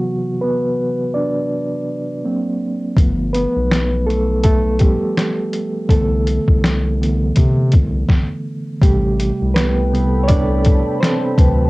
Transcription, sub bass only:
X:1
M:4/4
L:1/16
Q:"Swing 16ths" 1/4=82
K:Am
V:1 name="Sub bass" clef=bass
z16 | G,,,3 B,,,8 z4 z | C,,3 C,,4- C,, C,2 C,,2 z4 | A,,,3 C,,8 z3 D,,2 |]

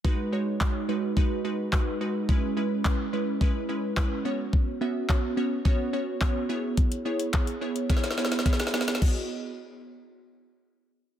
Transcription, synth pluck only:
X:1
M:4/4
L:1/8
Q:1/4=107
K:G#m
V:1 name="Synth pluck"
[G,DFB] [G,DFc] [DFc] [G,DFB] [G,DFB] [G,DFB] [G,DFB] [G,DFB] | [G,CEB] [G,CEB] [G,CEB] [G,CEB] [G,CEB] [G,CEB] [G,CEB] [B,CFc]- | [B,CFc] [B,CFe] [B,CFc] [B,CFc] [B,CFc] [B,CFc] [B,CFc] [B,EGc]- | [B,EGc] [B,EGc] [B,EGc] [B,EGc] [B,EGc] [B,EGc] [B,EGc] [B,EGc] |
[B,FGd] z6 z |]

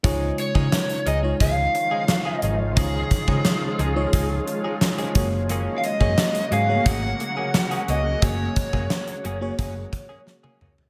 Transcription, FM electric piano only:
X:1
M:4/4
L:1/16
Q:1/4=88
K:C#mix
V:1 name="FM electric piano"
[G,DEc]2 z [G,DEc]3 z [G,DEc]6 z3 | [G,DEc]2 z [G,DEc]3 z [G,DEc]6 z [A,FGc]2- | [A,FGc]2 z [A,FGc]3 z [=A,^A,FGc]6 z3 | [A,FGc]2 z [A,FGc]3 z [A,FGc]6 z3 |]
V:2 name="FM electric piano" clef=bass
C,6 z8 z2 | C,6 z8 z2 | z16 | z16 |]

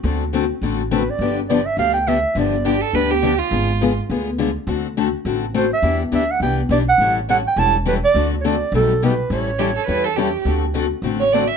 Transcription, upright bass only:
X:1
M:4/4
L:1/8
Q:"Swing" 1/4=207
K:G
V:1 name="Upright bass" clef=bass
D,,4 A,,,4 | G,,,4 D,,4 | G,,,4 D,,4 | ^G,,,4 D,,4 |
D,,4 A,,,4 | E,,2 D,,2 C,,2 B,,,2 | A,,,4 E,,,4 | D,,4 B,,,4 |
A,,,4 E,,4 | D,,4 A,,,4 |]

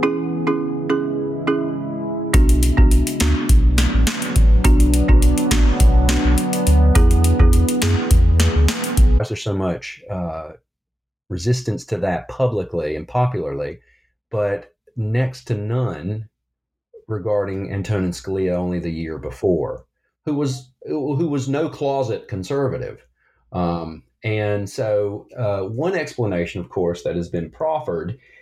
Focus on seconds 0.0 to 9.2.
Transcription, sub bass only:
X:1
M:4/4
L:1/16
Q:1/4=104
K:Bdor
V:1 name="Sub bass" clef=bass
z16 | B,,,3 B,,,2 z D,, z B,,,3 A,,, z2 A,,,2 | B,,,3 B,,,2 z A,,, z B,,,3 B,,, z2 D,,2 | E,,3 E,,2 z F,, z E,,3 D,, z2 B,,,2 |]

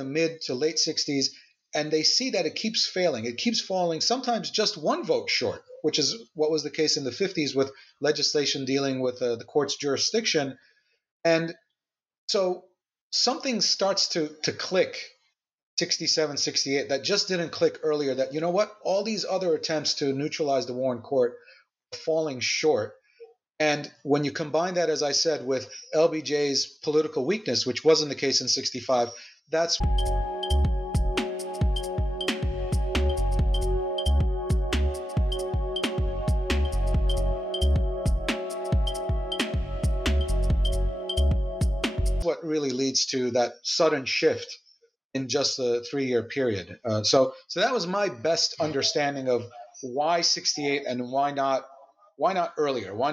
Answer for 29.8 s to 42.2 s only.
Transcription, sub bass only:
X:1
M:4/4
L:1/16
Q:"Swing 16ths" 1/4=135
K:F#dor
V:1 name="Sub bass" clef=bass
F,,,2 F,,, z3 C,, z3 D,,, z4 z | z8 F,,, z3 C,, z F,,,2 | F,,,2 F,,, z3 C,, z4 z C,, z3 | z8 F,,, z3 C,, z F,,,2 |
F,,,2 F,,, z3 C,, z3 E,,, z4 z | z8 F,,, z3 C,, z F,,,2 | F,,,2 F,,, z3 C,, z6 F,,,3 |]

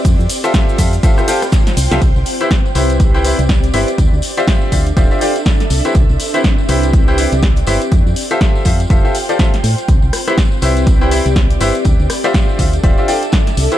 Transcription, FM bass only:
X:1
M:4/4
L:1/16
Q:"Swing 16ths" 1/4=122
K:C
V:1 name="FM bass" clef=bass
F,, F,, z4 F,,2 z6 C,, C,, | z C,, z4 C,,4- C,, C,,3 G,,, z | D,, D,, z4 D,,2 D,,, z4 z C,, z | C,, C,, z4 C,,4- C,, C,,3 G,,, z |
F,, F,, z4 F,,2 F,,, z4 z A,, z | C,, C,, z4 C,,4- C,, C,,3 G,,, z | D,, D,, z4 D,,2 D,,, z4 z C,, z |]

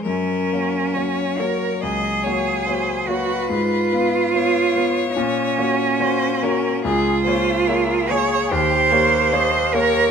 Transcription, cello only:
X:1
M:4/4
L:1/8
Q:1/4=72
K:Gblyd
V:1 name="Cello"
D3 B A3 G | F4 D4 | [K:Bbdor] F3 d c3 B |]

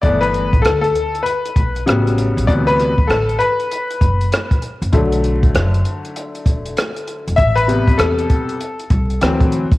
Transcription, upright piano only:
X:1
M:4/4
L:1/16
Q:"Swing 16ths" 1/4=98
K:G
V:1 name="Upright piano"
d B3 A A3 B4 z4 | d B3 A2 B8 z2 | z16 | e B3 A8- A2 z2 |]
V:2 name="Upright piano" clef=bass
[E,A,B,]2 z8 z2 [^C,F,G,B,]4 | [C,E,F,B,]2 z12 z2 | [D,F,A,]16 | z2 [C,G,B,]6 z4 [E,F,C]2 z2 |]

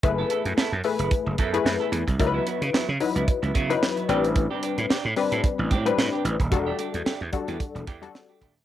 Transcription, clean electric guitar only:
X:1
M:4/4
L:1/16
Q:"Swing 16ths" 1/4=111
K:Alyd
V:1 name="Clean electric guitar"
z [B,EA] [B,EA] z [B,EA] z2 [B,EB] z2 [B,EA] z2 [B,EA] z2 | z [F,B,E] [F,B,E] z [F,B,E] z2 [F,B,E] z [F,B,E] [F,B,E] z2 [F,B,E] [=C=D=G] z | z [=C=D=G] [CDG] z [CDG] z2 [CDA] z2 [CDG] z2 [CDG] z2 | z [A,=D=G] [A,DG] z [A,DG] z2 [A,DG] z2 [A,DG] z2 [A,DG] [A,DG] z |]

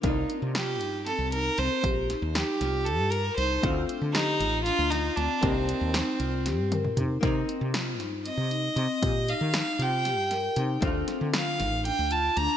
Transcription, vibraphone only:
X:1
M:7/8
L:1/8
Q:1/4=117
K:Cdor
V:1 name="Vibraphone"
E C F E C E C | G E E F G B E | F D G F D F C | G E E F G B E |
E C F E C E C | G E E F G B E | D C F E D F D |]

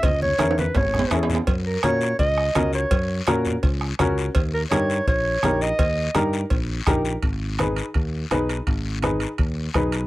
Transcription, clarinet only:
X:1
M:4/4
L:1/8
Q:1/4=167
K:G#m
V:1 name="Clarinet"
d c2 B c3 z | z A c2 d3 c- | c2 z6 | z A c2 c3 d- |
d2 z6 | z8 | z8 |]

